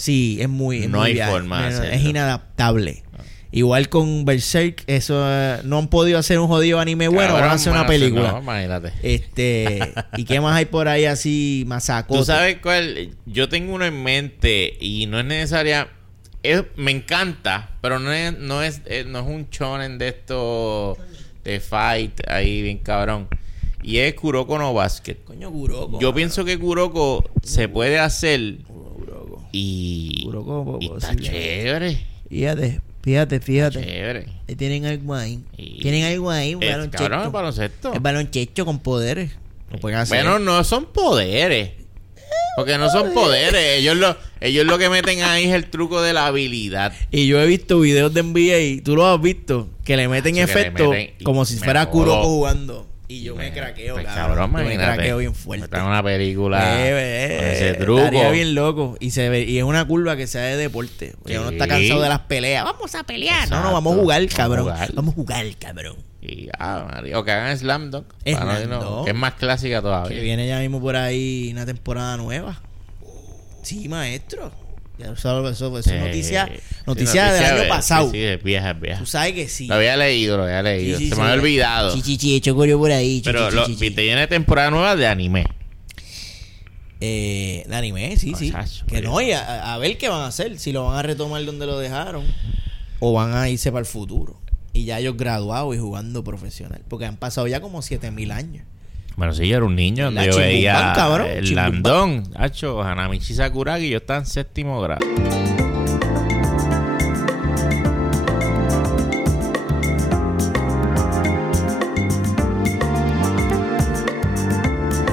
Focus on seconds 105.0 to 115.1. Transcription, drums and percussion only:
105.02 cross-stick medium
105.02 claves medium
105.02 shaker soft
105.17 kick medium
105.17 low conga medium
105.31 shaker medium
105.46 high conga medium
105.46 shaker soft
105.58 kick loud
105.58 claves medium
105.58 shaker soft
105.87 high conga medium
105.87 shaker medium
106.02 cross-stick medium
106.02 shaker soft
106.16 shaker soft
106.30 high conga medium
106.30 claves medium
106.44 kick loud
106.44 shaker medium
106.59 shaker soft
106.71 high conga medium
106.71 shaker soft
107.00 claves medium
107.00 shaker medium
107.14 high conga medium
107.14 shaker soft
107.28 cross-stick medium
107.28 shaker soft
107.57 low conga medium
107.57 shaker medium
107.71 high conga medium
107.71 claves medium
107.71 shaker soft
107.85 kick loud
107.85 shaker soft
108.13 high conga loud
108.13 low conga medium
108.13 shaker medium
108.28 cross-stick medium
108.28 shaker soft
108.41 claves medium
108.41 shaker soft
108.56 high conga medium
108.70 shaker medium
108.85 kick loud
108.85 shaker soft
108.98 high conga medium
108.98 shaker soft
109.12 claves medium
109.26 kick loud
109.26 low conga medium
109.26 shaker medium
109.41 high conga medium
109.41 shaker soft
109.55 cross-stick medium
109.55 shaker soft
109.69 low conga medium
109.83 claves medium
109.83 shaker medium
109.99 high conga medium
109.99 shaker soft
110.11 kick loud
110.11 shaker soft
110.39 high conga loud
110.39 shaker medium
110.55 cross-stick medium
110.55 claves medium
110.55 shaker soft
110.69 shaker soft
110.83 high conga medium
110.96 kick loud
110.96 shaker medium
111.12 shaker soft
111.24 high conga medium
111.24 claves medium
111.24 shaker soft
111.54 shaker medium
111.68 high conga medium
111.68 shaker soft
111.81 cross-stick medium
111.81 shaker soft
111.96 claves medium
112.10 low conga medium
112.10 shaker medium
112.24 high conga medium
112.24 shaker soft
112.38 kick loud
112.38 shaker soft
112.65 high conga loud
112.65 low conga medium
112.65 claves medium
112.65 shaker medium
112.81 cross-stick medium
112.81 shaker soft
112.95 shaker soft
113.09 high conga medium
113.24 shaker medium
113.38 kick loud
113.38 claves medium
113.38 shaker soft
113.50 high conga loud
113.50 shaker soft
113.79 kick loud
113.79 low conga medium
113.79 shaker medium
113.94 high conga medium
113.94 shaker soft
114.08 cross-stick medium
114.08 claves medium
114.08 shaker soft
114.23 kick medium
114.23 low conga medium
114.37 shaker medium
114.50 high conga medium
114.50 shaker soft
114.64 kick loud
114.64 claves medium
114.64 shaker soft
114.91 high conga medium
114.91 shaker medium
115.08 cross-stick medium
115.08 shaker soft

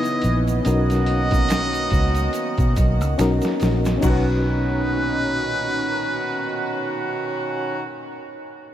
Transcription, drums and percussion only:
0.03 closed hi-hat soft
0.03 shaker medium
0.22 closed hi-hat medium
0.22 shaker medium
0.47 closed hi-hat soft
0.47 shaker medium
0.65 closed hi-hat medium
0.65 shaker medium
0.90 snare soft
0.90 closed hi-hat medium
0.90 shaker soft
1.06 closed hi-hat medium
1.31 kick medium
1.31 closed hi-hat medium
1.31 shaker medium
1.49 finger snap medium
1.49 snare loud
1.49 closed hi-hat medium
1.49 shaker medium
1.73 closed hi-hat soft
1.73 shaker soft
1.90 kick medium
1.90 closed hi-hat medium
1.90 shaker soft
2.14 closed hi-hat soft
2.14 shaker medium
2.33 closed hi-hat medium
2.33 shaker medium
2.58 kick loud
2.58 closed hi-hat soft
2.58 shaker soft
2.76 kick medium
2.76 closed hi-hat medium
2.76 shaker medium
3.01 closed hi-hat medium
3.01 shaker medium
3.19 finger snap medium
3.19 snare medium
3.19 closed hi-hat medium
3.19 shaker medium
3.42 snare medium
3.42 closed hi-hat soft
3.42 shaker medium
3.60 snare loud
3.60 open hi-hat medium
3.60 shaker medium
3.85 snare loud
3.85 closed hi-hat soft
3.85 shaker medium
4.02 kick loud
4.02 crash medium
4.02 shaker medium

